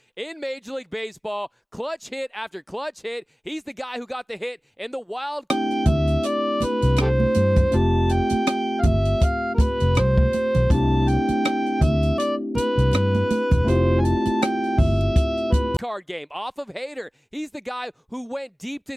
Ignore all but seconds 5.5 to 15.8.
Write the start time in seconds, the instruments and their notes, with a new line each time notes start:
Already playing: tine electric piano A3 C4 D4 E4 G4, harmonica G5
5.50 cross-stick
5.71 closed hi-hat
5.86 fingered electric bass D2, harmonica E5, kick, closed hi-hat, high conga, low conga
6.07 closed hi-hat
6.23 harmonica D5, closed hi-hat
6.61 harmonica B4, muted fingered electric bass stroke, closed hi-hat, muted conga, high conga
6.82 fingered electric bass C2, closed hi-hat
6.96 cross-stick, closed hi-hat
7.01 harmonica G4 A4 C5
7.20 high conga
7.34 fingered electric bass G2, closed hi-hat, high conga
7.56 kick, closed hi-hat, low conga
7.72 fingered electric bass F1, tine electric piano A3 C4 F4 G4, harmonica A5, closed hi-hat, muted conga
8.09 harmonica G5, closed hi-hat
8.29 muted fingered electric bass stroke, closed hi-hat, high conga
8.47 cross-stick, closed hi-hat, muted conga
8.81 fingered electric bass G1, harmonica F5, kick, closed hi-hat, muted conga, high conga, low conga
8.87 harmonica E5
9.05 closed hi-hat
9.20 kick, closed hi-hat, muted conga
9.25 harmonica F5
9.55 harmonica A#4, muted fingered electric bass stroke, kick, high conga
9.59 harmonica B4, closed hi-hat
9.80 fingered electric bass F1, closed hi-hat
9.95 fingered electric bass C2, cross-stick, closed hi-hat
9.99 harmonica C5
10.17 kick, high conga
10.33 closed hi-hat, muted conga, high conga
10.55 fingered electric bass B1, closed hi-hat, low conga
10.70 fingered electric bass C2, tine electric piano A3 C4 D4 E4 G4, harmonica A5, kick, closed hi-hat, muted conga
11.08 harmonica G5, closed hi-hat, muted conga
11.28 muted fingered electric bass stroke, closed hi-hat, high conga
11.45 cross-stick, closed hi-hat
11.66 closed hi-hat
11.81 fingered electric bass D2, harmonica E5, kick, closed hi-hat, high conga, low conga
12.03 closed hi-hat
12.18 harmonica D5, closed hi-hat, muted conga
12.55 harmonica B4, muted fingered electric bass stroke, closed hi-hat, high conga
12.78 fingered electric bass C2, closed hi-hat
12.92 fingered electric bass G2, cross-stick, closed hi-hat, muted conga
13.14 closed hi-hat, high conga
13.30 closed hi-hat, muted conga, high conga
13.51 fingered electric bass E1, kick, closed hi-hat, low conga
13.65 fingered electric bass F1, tine electric piano A3 C4 E4 F4, closed hi-hat, muted conga
13.69 tine electric piano G4, harmonica C5
14.00 harmonica G#5
14.05 harmonica A5, closed hi-hat
14.25 muted fingered electric bass stroke, closed hi-hat, high conga
14.42 harmonica G5, cross-stick, closed hi-hat
14.64 closed hi-hat
14.78 fingered electric bass G1, harmonica E5, kick, open hi-hat, muted conga, high conga, low conga
15.01 closed hi-hat
15.16 kick, closed hi-hat
15.37 closed hi-hat
15.52 harmonica B4, muted fingered electric bass stroke, kick, closed hi-hat, high conga